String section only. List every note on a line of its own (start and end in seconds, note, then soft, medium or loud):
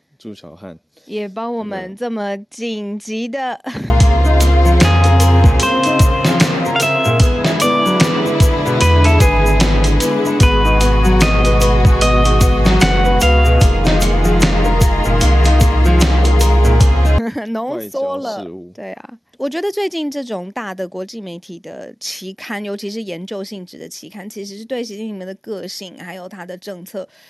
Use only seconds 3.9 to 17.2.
3.90 7.17 F4 medium
4.01 7.18 C#3 medium
4.01 7.18 C4 medium
7.20 10.37 D3 medium
7.20 16.77 G#3 medium
7.20 10.38 E4 medium
10.40 13.57 B2 medium
10.40 13.57 F#4 medium
13.62 16.78 D#3 medium
13.62 16.79 F4 medium
16.80 17.18 C#3 medium
16.80 17.18 C4 medium
16.80 17.18 F4 medium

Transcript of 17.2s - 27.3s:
浓缩了。对啊，我觉得最近这种大的国际媒体的期刊，尤其是研究性质的期刊，其实是对习近平的个性还有他的政策